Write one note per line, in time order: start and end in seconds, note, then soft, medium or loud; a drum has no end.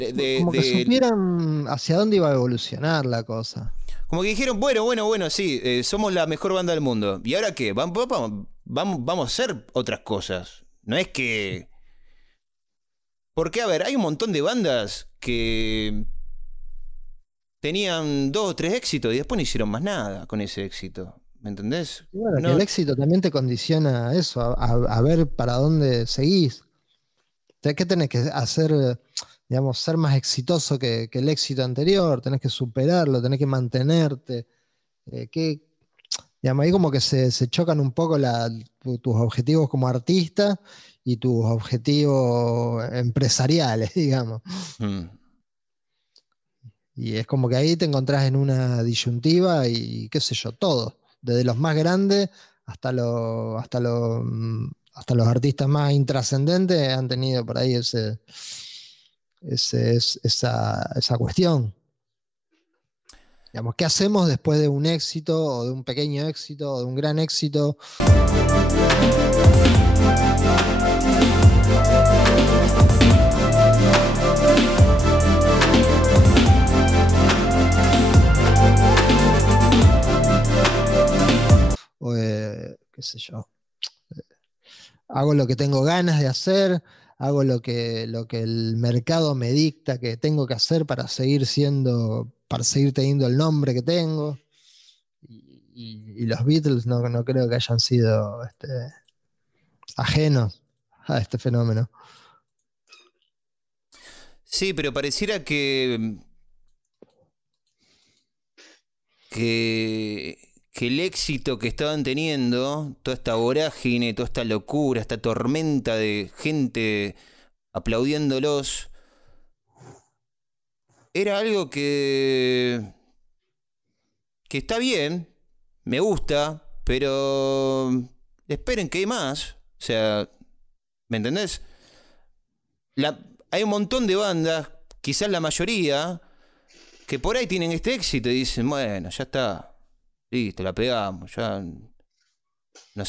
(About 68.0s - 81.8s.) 68.07 69.52 E1 medium
68.07 68.88 G3 medium
68.07 68.88 D4 medium
68.07 68.88 E4 medium
68.07 68.88 A4 medium
68.07 68.24 D5 loud
68.07 68.88 E5 loud
68.07 kick loud
68.07 closed hi-hat medium
68.28 closed hi-hat medium
68.39 68.61 D5 medium
68.49 closed hi-hat medium
68.70 closed hi-hat medium
68.81 69.67 C5 loud
68.91 69.41 G3 loud
68.91 69.41 D4 medium
68.91 69.41 E4 medium
68.91 69.41 A4 medium
68.91 69.41 E5 loud
68.91 clap loud
68.91 closed hi-hat medium
69.02 snare medium
69.12 closed hi-hat medium
69.33 closed hi-hat medium
69.44 69.72 G3 medium
69.44 69.72 C4 medium
69.44 69.72 F4 medium
69.44 69.72 A4 medium
69.44 69.72 F5 medium
69.44 kick loud
69.44 closed hi-hat medium
69.54 71.41 F1 medium
69.54 kick medium
69.54 open hi-hat medium
69.65 snare medium
69.75 70.56 G3 medium
69.75 70.56 C4 medium
69.75 70.56 F4 medium
69.75 70.56 A4 medium
69.75 70.56 E5 loud
69.75 69.92 G5 loud
69.75 kick loud
69.75 closed hi-hat medium
69.96 closed hi-hat medium
70.07 70.29 G5 medium
70.17 closed hi-hat medium
70.38 closed hi-hat medium
70.49 71.35 F5 loud
70.59 71.09 G3 loud
70.59 71.09 C4 medium
70.59 71.09 F4 medium
70.59 71.09 A4 medium
70.59 71.09 E5 loud
70.59 clap loud
70.59 closed hi-hat medium
70.80 closed hi-hat medium
71.01 closed hi-hat medium
71.12 71.40 G3 medium
71.12 71.40 C4 medium
71.12 71.40 F4 medium
71.12 71.40 A4 medium
71.12 71.40 F5 medium
71.12 closed hi-hat medium
71.22 snare medium
71.22 open hi-hat medium
71.42 73.08 G1 medium
71.42 72.24 G3 medium
71.42 72.24 A#3 medium
71.42 72.24 F4 medium
71.42 72.24 A4 medium
71.42 72.24 C5 medium
71.42 71.60 F5 loud
71.42 kick loud
71.42 closed hi-hat medium
71.63 closed hi-hat medium
71.75 72.19 E5 loud
71.85 closed hi-hat medium
72.05 closed hi-hat medium
72.17 73.03 D5 loud
72.26 72.45 G3 loud
72.26 72.45 A#3 medium
72.26 72.45 F4 medium
72.26 72.45 A4 medium
72.26 72.45 C5 loud
72.26 clap loud
72.26 closed hi-hat medium
72.38 snare medium
72.47 72.56 G3 medium
72.47 72.56 A#3 medium
72.47 72.56 F4 medium
72.47 72.56 A4 medium
72.47 72.56 C5 loud
72.47 closed hi-hat medium
72.59 73.08 G3 medium
72.59 73.08 A#3 medium
72.59 73.08 F4 medium
72.59 73.08 A4 medium
72.59 73.08 D5 loud
72.68 closed hi-hat medium
72.80 kick loud
72.80 closed hi-hat medium
72.89 kick medium
72.89 open hi-hat medium
73.01 snare medium
73.10 74.76 D1 medium
73.10 73.92 G3 medium
73.10 73.92 D4 medium
73.10 73.92 F4 medium
73.10 73.92 C5 medium
73.10 73.92 E5 medium
73.10 73.28 E5 loud
73.10 kick loud
73.10 closed hi-hat medium
73.31 closed hi-hat medium
73.43 73.86 E5 loud
73.52 closed hi-hat medium
73.73 closed hi-hat medium
73.85 74.71 D5 loud
73.94 74.45 G3 loud
73.94 74.45 D4 medium
73.94 74.45 F4 medium
73.94 74.45 C5 medium
73.94 74.45 E5 loud
73.94 clap loud
73.94 closed hi-hat medium
74.15 closed hi-hat medium
74.36 closed hi-hat medium
74.48 74.76 G3 medium
74.48 74.76 D4 medium
74.48 74.76 F4 medium
74.48 74.76 C5 medium
74.48 74.76 F5 medium
74.48 closed hi-hat medium
74.57 snare medium
74.57 open hi-hat medium
74.78 76.23 E1 medium
74.78 75.60 G3 medium
74.78 75.60 D4 medium
74.78 75.60 E4 medium
74.78 75.60 A4 medium
74.78 74.95 D5 loud
74.78 75.60 E5 loud
74.78 kick loud
74.78 closed hi-hat medium
74.99 closed hi-hat medium
75.11 75.54 D5 loud
75.20 closed hi-hat medium
75.41 closed hi-hat medium
75.53 76.38 C5 loud
75.62 76.13 G3 loud
75.62 76.13 D4 medium
75.62 76.13 E4 medium
75.62 76.13 A4 medium
75.62 76.13 E5 loud
75.62 clap loud
75.62 closed hi-hat medium
75.74 snare medium
75.83 closed hi-hat medium
76.04 closed hi-hat medium
76.16 76.44 G3 medium
76.16 76.44 C4 medium
76.16 76.44 F4 medium
76.16 76.44 A4 medium
76.16 76.44 F5 medium
76.16 kick loud
76.16 closed hi-hat medium
76.25 78.12 F1 medium
76.25 kick medium
76.25 open hi-hat loud
76.37 snare medium
76.46 77.28 G3 medium
76.46 77.28 C4 medium
76.46 77.28 F4 medium
76.46 77.28 A4 medium
76.46 77.28 E5 medium
76.46 76.63 G5 loud
76.46 kick loud
76.46 closed hi-hat medium
76.67 closed hi-hat medium
76.79 77.01 G5 loud
76.88 closed hi-hat medium
77.09 closed hi-hat medium
77.20 78.06 F5 loud
77.30 77.81 G3 loud
77.30 77.81 C4 medium
77.30 77.81 F4 medium
77.30 77.81 A4 medium
77.30 77.81 E5 loud
77.30 clap loud
77.30 closed hi-hat medium
77.51 closed hi-hat medium
77.72 closed hi-hat medium
77.83 78.12 G3 medium
77.83 78.12 C4 medium
77.83 78.12 F4 medium
77.83 78.12 A4 medium
77.83 78.12 F5 medium
77.83 closed hi-hat medium
77.93 snare medium
77.93 open hi-hat loud
78.14 79.80 G1 medium
78.14 78.95 G3 medium
78.14 78.95 A#3 medium
78.14 78.95 F4 medium
78.14 78.95 A4 medium
78.14 78.95 C5 loud
78.14 78.48 F5 loud
78.14 kick loud
78.14 closed hi-hat medium
78.35 closed hi-hat medium
78.46 78.90 G5 loud
78.46 clap soft
78.56 closed hi-hat medium
78.77 closed hi-hat medium
78.88 79.74 A5 loud
78.98 79.17 G3 loud
78.98 79.17 A#3 medium
78.98 79.17 F4 medium
78.98 79.17 A4 medium
78.98 79.17 C5 loud
78.98 clap loud
78.98 closed hi-hat medium
79.09 snare medium
79.19 79.27 G3 medium
79.19 79.27 A#3 medium
79.19 79.27 F4 medium
79.19 79.27 A4 medium
79.19 79.27 C5 loud
79.19 closed hi-hat medium
79.30 79.79 G3 loud
79.30 79.79 A#3 medium
79.30 79.79 F4 medium
79.30 79.79 A4 medium
79.30 79.79 D5 loud
79.40 closed hi-hat medium
79.51 closed hi-hat medium
79.61 open hi-hat medium
79.72 snare medium
79.82 81.48 D1 medium
79.82 80.63 G3 medium
79.82 80.63 D4 medium
79.82 80.63 F4 medium
79.82 80.63 C5 medium
79.82 80.63 E5 medium
79.82 79.99 E5 loud
79.82 kick loud
79.82 closed hi-hat medium
80.03 closed hi-hat medium
80.14 80.36 E5 medium
80.24 closed hi-hat medium
80.45 closed hi-hat medium
80.56 81.42 D5 loud
80.65 81.16 G3 loud
80.65 81.16 D4 medium
80.65 81.16 F4 medium
80.65 81.16 C5 medium
80.65 81.16 E5 loud
80.65 clap loud
80.65 closed hi-hat medium
80.87 closed hi-hat medium
81.07 closed hi-hat medium
81.19 81.47 G3 medium
81.19 81.47 D4 medium
81.19 81.47 F4 medium
81.19 81.47 C5 medium
81.19 81.47 F5 medium
81.19 closed hi-hat medium
81.28 snare medium
81.28 open hi-hat medium
81.49 81.76 E1 medium
81.49 81.76 G3 medium
81.49 81.76 D4 medium
81.49 81.76 E4 medium
81.49 81.76 A4 medium
81.49 81.67 D5 loud
81.49 81.76 E5 loud
81.49 kick loud
81.49 closed hi-hat medium
81.70 closed hi-hat medium